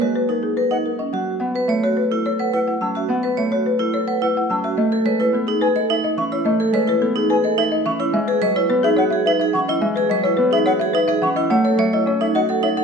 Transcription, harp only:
0.00 1.11 F#3 soft
0.00 1.43 G#3 medium
0.00 1.43 A#3 medium
1.13 2.80 F#3 medium
1.40 3.07 B3 medium
1.68 3.37 A3 medium
2.81 4.48 F#3 medium
3.08 5.31 B3 medium
3.38 4.76 A3 medium
4.50 4.80 F#3 medium
4.77 6.43 A3 medium
5.05 6.71 G#3 medium
5.33 7.00 B3 medium
6.17 7.84 E3 medium
6.45 8.16 A3 medium
6.73 8.12 G#3 medium
7.01 8.68 B3 medium
7.85 8.16 E3 medium
8.13 9.80 G#3 medium
8.41 10.09 F#3 medium
8.69 10.37 B3 medium
9.54 11.20 E3 medium
9.81 11.52 G#3 medium
10.10 11.76 F#3 medium
10.38 11.53 B3 medium
11.22 11.52 E3 medium
11.50 12.83 A3 medium
11.77 12.83 F#3 medium
12.06 12.83 C#4 medium

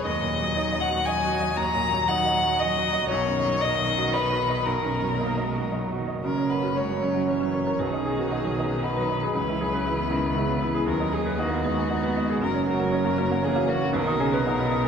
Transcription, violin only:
0.05 0.82 D#5 medium
0.80 1.07 F#5 medium
1.05 1.58 G#5 medium
1.57 2.10 A#5 medium
2.08 2.61 F#5 medium
2.59 3.09 D#5 medium
3.09 3.63 C#5 medium
3.61 4.15 D#5 medium
4.13 4.67 B4 medium
4.65 5.71 A#4 medium
6.25 6.51 A#4 medium
6.50 6.79 B4 soft
6.77 7.28 C#5 soft
7.29 7.81 C#5 soft
7.80 8.85 G#4 medium
8.83 9.35 B4 medium
9.35 10.85 B4 medium
10.87 11.14 A#4 medium
11.13 11.41 G#4 medium
11.40 12.41 F#4 medium
12.42 12.67 A#4 medium
12.67 13.46 A#4 medium
13.44 13.70 G#4 medium
13.69 13.95 F#4 medium
13.96 14.88 A#4 medium

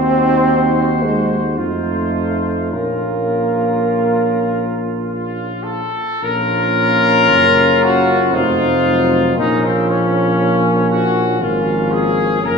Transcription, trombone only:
0.00 1.04 C4 loud
1.03 1.39 G#3 medium
1.59 2.75 A3 medium
2.73 5.64 A#3 medium
6.23 8.35 A#3 medium
8.33 8.85 A3 medium
8.87 9.40 F#3 medium
9.39 11.41 F3 medium
11.42 12.42 F3 medium
12.45 12.57 F3 medium

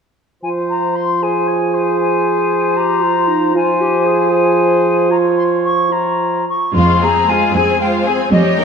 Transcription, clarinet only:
0.43 1.18 F4 soft
1.22 2.79 G#4 soft
2.77 3.03 G4 soft
3.02 3.29 F4 soft
3.28 3.54 D#4 soft
3.54 3.82 F4 medium
3.81 4.07 G4 soft
4.05 4.30 G#4 medium
4.31 5.12 G#4 soft
5.10 5.90 F4 soft
5.91 6.46 F4 soft

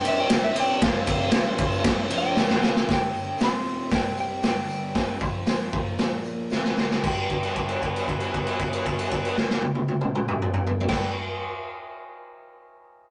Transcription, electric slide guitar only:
0.08 0.19 E5 medium
0.20 0.31 G5 medium
0.33 0.44 G5 medium
0.44 0.56 E5 loud
0.60 0.83 G5 medium
0.84 2.34 F5 loud
2.18 2.69 G5 loud
2.69 2.88 F5 loud
2.93 3.39 G5 medium
3.44 3.95 C6 loud
3.95 4.19 G5 medium
4.20 4.43 G5 medium
4.48 6.50 G5 medium
7.07 10.82 G5 medium
10.89 11.11 G5 medium

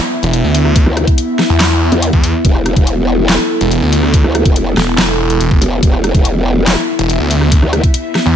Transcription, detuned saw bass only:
0.23 0.42 E1 loud
0.44 0.85 D2 loud
1.50 1.90 E2 loud
2.13 2.33 E2 loud
3.61 3.80 E1 loud
3.82 4.23 D2 medium
4.77 4.97 E1 medium
4.98 5.39 E1 loud
5.40 5.60 E1 loud
6.99 7.18 E1 loud
7.20 7.61 D2 loud
8.26 8.35 E2 loud

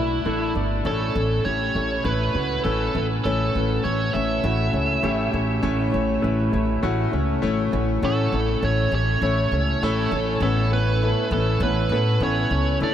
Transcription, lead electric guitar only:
0.00 0.54 E4 medium
0.87 1.48 A4 medium
1.45 2.05 C#5 medium
2.05 2.61 B4 medium
2.64 3.06 A4 medium
3.24 3.86 A4 medium
3.84 4.15 C#5 medium
4.13 5.30 E5 medium
8.05 8.66 A4 medium
8.65 8.94 C#5 medium
8.95 10.10 C#5 medium
9.84 10.42 A4 medium
10.43 10.70 A4 medium
10.73 11.29 B4 loud
11.33 11.60 A4 medium
11.63 12.23 B4 medium
12.23 12.78 C#5 medium
12.84 12.93 D5 loud

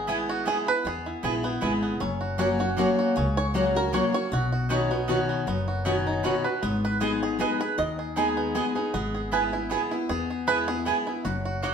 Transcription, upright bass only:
0.00 0.50 G#1 medium
0.85 1.12 E2 medium
1.24 1.56 A#1 medium
1.63 1.95 G#1 medium
2.01 2.82 F#1 medium
3.17 3.98 C#2 medium
4.32 5.13 B1 medium
5.47 6.28 F#1 medium
6.63 7.44 G#1 medium
7.78 8.59 D#2 medium
8.94 9.75 G#1 medium
10.09 10.90 E2 medium
11.25 11.74 F#1 medium

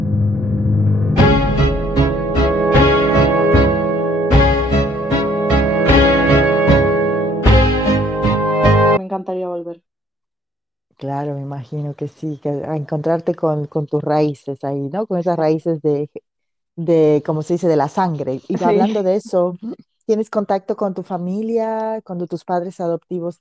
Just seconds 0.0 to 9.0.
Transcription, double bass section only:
1.18 1.26 C#2 medium
1.58 1.66 C#2 soft
1.97 2.05 C#2 soft
2.36 2.44 C#2 soft
2.75 2.83 C#2 medium
3.15 3.23 C#2 soft
3.54 3.62 C#2 medium
4.32 4.40 C#2 medium
4.72 4.80 C#2 medium
5.11 5.19 C#2 medium
5.50 5.58 C#2 soft
5.89 5.97 C#2 medium
6.29 6.37 C#2 medium
6.68 6.76 C#2 medium
7.47 7.55 G#1 medium
7.85 7.93 G#1 medium
8.25 8.33 G#1 medium
8.64 8.72 G#1 medium

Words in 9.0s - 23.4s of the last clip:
encantaría volver. Claro, me imagino que sí, que a encontrarte con, con tus raíces ahí, ¿no? Con esas raíces de, de, como se dice, de la sangre. Y hablando de eso, ¿tienes contacto con tu familia cuando tus padres adoptivos